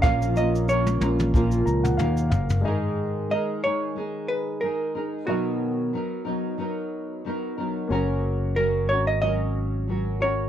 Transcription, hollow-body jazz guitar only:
X:1
M:4/4
L:1/16
Q:"Swing 16ths" 1/4=91
K:G#dor
V:1 name="Hollow-body jazz guitar"
e2 d2 c4 z8 | z4 d2 c4 B2 A4 | F8 z8 | z4 A2 c d d6 c2 |]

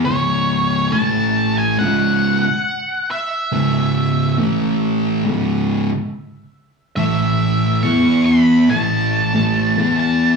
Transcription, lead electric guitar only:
X:1
M:4/4
L:1/16
Q:1/4=70
K:C#m
V:1 name="Lead electric guitar"
c4 a3 g f6 e2- | e4 z12 | e4 c'2 b2 a6 a2 |]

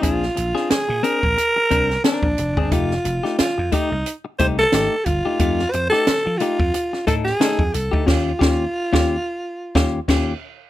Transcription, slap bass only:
X:1
M:4/4
L:1/16
Q:"Swing 16ths" 1/4=90
K:Fmix
V:1 name="Slap bass" clef=bass
B,,,2 B,,, z2 B,, z B,,, z2 C,,2 z B,,, F,,, G,,, | F,,,2 F,,, z2 F,, z C,, z2 C,,2 _A,,, z G,,, z | F,,2 F,, z2 F, z F,, z2 A,,2 z F,, C,, D,, | E,,2 E,,2 z E,,2 z3 E,,2 E,,2 z2 |]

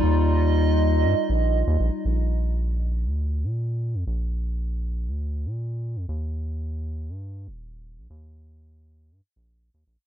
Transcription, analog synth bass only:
X:1
M:4/4
L:1/16
Q:1/4=119
K:Bb
V:1 name="Analog synth bass" clef=bass
E,,8 G,, z B,,,3 E,, B,,, z | B,,,8 D,,3 B,,4 F,, | B,,,8 D,,3 B,,4 F,, | E,,8 G,,3 E,,,4 B,,, |
E,,8 G,, z B,,,3 E,, B,,, z |]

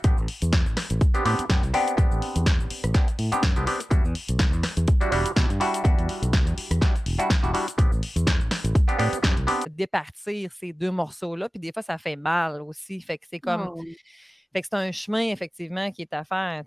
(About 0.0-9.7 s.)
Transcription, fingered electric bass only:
X:1
M:4/4
L:1/16
Q:"Swing 16ths" 1/4=124
K:Ador
V:1 name="Fingered electric bass" clef=bass
A,,, A,,, z E,,2 A,,, z A,,, z2 A,, z F,, C,, z2 | A,,, A,,, z E,,2 A,,, z A,,, z2 A,, z F,, C,, z2 | E,, E,, z B,,,2 E,, z E,, z2 E,,, z B,, G,, z2 | E,, E,, z B,,,2 E,, z E,, z2 E,,, z2 E,,, z2 |
A,,, A,,, z E,,2 A,,, z A,,, z2 A,, z F,, C,, z2 |]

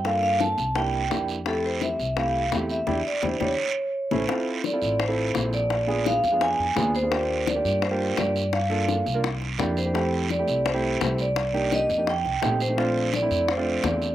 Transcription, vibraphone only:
X:1
M:4/4
L:1/8
Q:1/4=170
K:F
V:1 name="Vibraphone"
f f a2 g3 z | A c e2 f2 z e- | e d c _d4 c- | [K:Bblyd] c z d d c3 d- |
d2 f f _a3 c- | c2 d d c2 d2 | f4 z3 c- | c z d d c3 d- |
d2 _e e g3 c- | c2 d d c2 d2 |]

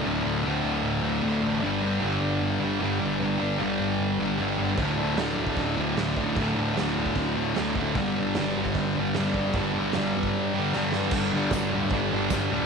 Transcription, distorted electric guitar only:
X:1
M:4/4
L:1/8
Q:1/4=152
K:Glyd
V:1 name="Distorted electric guitar" clef=bass
[D,,A,,D,] [A,,D,] [D,,A,,D,]3 [A,,D,] [D,,A,,D,] [A,,D,] | [G,,D,G,] [D,G,] [G,,D,G,]3 [D,G,] [G,,D,G,] [D,G,] | [G,,D,G,] [D,G,] [G,,D,G,]3 [D,G,] [G,,D,G,] [D,G,] | [D,,A,,D,] [A,,D,] [D,,A,,D,]3 [A,,D,] [D,,A,,D,] [A,,D,] |
[D,,A,,D,] [A,,D,] [D,,A,,D,]3 [A,,D,] [D,,A,,D,] [A,,D,] | [G,,D,G,] [D,G,] [G,,D,G,]3 [D,G,] [G,,D,G,] [D,G,] | [G,,D,G,] [D,G,] [G,,D,G,]3 [D,G,] [G,,D,G,] [D,G,] | [G,,D,G,] [G,,D,G,] [G,,D,G,] [G,,D,G,] [G,,D,G,] [G,,D,G,] [G,,D,G,] [G,,D,G,] |]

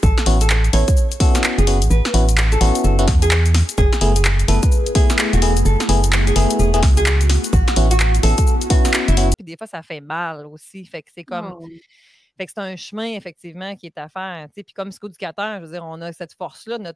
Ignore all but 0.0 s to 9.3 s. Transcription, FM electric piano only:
X:1
M:4/4
L:1/16
Q:"Swing 16ths" 1/4=128
K:F#m
V:1 name="FM electric piano"
z2 [B,CEF] z3 [B,CEA] z3 [B,CEF]4 [B,CEF] z | z2 [B,CEF] z3 [B,CEF]3 [B,CEF] z6 | z2 [A,B,EG] z3 [A,B,EA] z3 [A,B,EG]4 [A,B,EG] z | z2 [A,B,EG] z3 [A,B,EG]3 [A,B,EG] z6 |
z2 [B,CEF] z3 [B,CEA] z3 [B,CEF]4 [B,CEF] z |]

